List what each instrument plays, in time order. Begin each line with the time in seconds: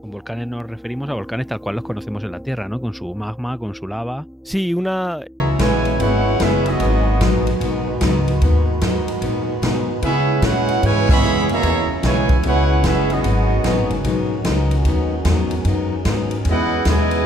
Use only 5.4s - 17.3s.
Already playing: upright bass C#2, trombone section C#3 F#3 G#3 E4
5.58 upright bass A#1, steel-string acoustic guitar C#3 G#3 B3 E4, trombone section E3 G#3 B3, trumpet section E4 B4 C#5 G#5, kick, snare, hi-hat pedal, ride
5.85 ride
5.98 upright bass G#1, steel-string acoustic guitar C#3 G#3 B3 E4, trombone section G#3 B3 F#4, trumpet section E4 B4 C#5 F#5, kick, ride
6.39 upright bass F#1, steel-string acoustic guitar C#3 G#3 B3 E4, trombone section G#3 B3 E4, trumpet section C#4 G#4 B4 E5, kick, snare, hi-hat pedal, ride
6.66 trombone section F#3 B3 D#4, trumpet section B3 F#4 G#4 D#5, ride
6.80 upright bass G#1, steel-string acoustic guitar G#2 F#3 B3 D#4, trombone section D#3 F#4 B4, kick, ride
7.20 upright bass A#1, steel-string acoustic guitar G#2 F#3 B3 D#4, kick, snare, hi-hat pedal, ride
7.47 ride
7.60 upright bass B1, steel-string acoustic guitar G#2 F#3 B3 D#4, kick, ride
8.01 upright bass C#2, steel-string acoustic guitar G#2 F#3 B3 D#4, kick, snare, hi-hat pedal, ride
8.28 ride
8.41 upright bass D#2, steel-string acoustic guitar G#2 F#3 B3 D#4, kick, ride
8.81 steel-string acoustic guitar G#2 F#3 B3 D#4, upright bass G#2, kick, snare, hi-hat pedal, ride
9.08 ride
9.21 steel-string acoustic guitar G#2 F#3 B3 D#4, upright bass A#2, kick, ride
9.62 steel-string acoustic guitar G#2 F#3 B3 D#4, upright bass B2, kick, snare, hi-hat pedal, ride
10.01 trombone section C#3 G#3 B3 C#4 E4, steel-string acoustic guitar C#3 B3 E4, upright bass C#3, trumpet section C#4 G#4 B4 E5, kick, ride
10.05 steel-string acoustic guitar G#4
10.42 upright bass A#2, steel-string acoustic guitar C#3 B3 E4 G#4, trombone section G#3 C#4 F#4, trumpet section E4 B4 C#5 F#5, kick, snare, hi-hat pedal, ride
10.68 ride
10.83 upright bass G#2, trombone section B2 E3 G#3, steel-string acoustic guitar C#3 B3 E4 G#4, trumpet section E4 B4 C#5 G#5, kick, ride
11.09 trombone section E3 G#3 B3, trumpet section G#4 C#5 E5 B5, kick, crash
11.22 upright bass F#2, steel-string acoustic guitar C#3 B3 E4 G#4, hi-hat pedal
11.49 trombone section B2 E3 A#3, trumpet section G#4 C#5 E5 A#5, ride
11.63 upright bass E2, steel-string acoustic guitar C#3 B3 E4 G#4, kick, ride
11.88 muted upright bass stroke
12.03 upright bass B1, trombone section B2 E3 G#3, steel-string acoustic guitar C#3 B3 E4 G#4, trumpet section E4 B4 C#5 G#5, kick, snare, hi-hat pedal, ride
12.29 kick, ride
12.43 upright bass C#2, steel-string acoustic guitar C#3 B3 E4 G#4, trombone section G#3 B3 F#4, trumpet section E4 B4 C#5 F#5, kick, ride
12.83 upright bass F#1, steel-string acoustic guitar C#3 B3 E4 G#4, trombone section G#3 B3 E4, trumpet section C#4 G#4 B4 E5, kick, snare, hi-hat pedal, ride
13.10 trombone section F#3 B3 D#4, trumpet section B3 F#4 G#4 D#5, ride
13.24 upright bass G#1, steel-string acoustic guitar G#2 F#3 B3 D#4, trombone section D#3 F#4, kick, ride
13.64 upright bass A#1, steel-string acoustic guitar G#2 F#3 B3 D#4, kick, snare, hi-hat pedal, ride
13.76 upright bass G#1
13.89 upright bass F#1, ride
14.04 upright bass B1, steel-string acoustic guitar G#2 F#3 B3 D#4, kick, ride
14.44 upright bass C#2, steel-string acoustic guitar G#2 F#3 B3 D#4, kick, snare, hi-hat pedal, ride
14.71 ride
14.85 upright bass D#2, steel-string acoustic guitar G#2 F#3 B3 D#4, kick, ride
15.25 upright bass E2, steel-string acoustic guitar G#2 F#3 B3 D#4, kick, snare, hi-hat pedal, ride
15.51 ride
15.65 upright bass F#2, steel-string acoustic guitar G#2 F#3 B3 D#4, kick, ride
16.05 upright bass G#2, steel-string acoustic guitar G#2 F#3 B3 D#4, kick, snare, hi-hat pedal, ride
16.31 ride
16.45 upright bass E2, steel-string acoustic guitar E3 G#3 B3, trombone section G#3 B3 E4 F#4 G#4, kick, ride
16.49 steel-string acoustic guitar D#4, trumpet section E4 B4 D#5 F#5
16.85 upright bass D#2, trombone section B2 G#3, steel-string acoustic guitar E3 G#3 B3 D#4, trumpet section G#5, kick, snare, hi-hat pedal, ride
16.89 trumpet section E4 B4 D#5
17.11 ride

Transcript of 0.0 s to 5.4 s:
Con volcanes nos referimos a volcanes tal cual los conocemos en la Tierra, ¿no? Con su magma, con su lava. Sí, una,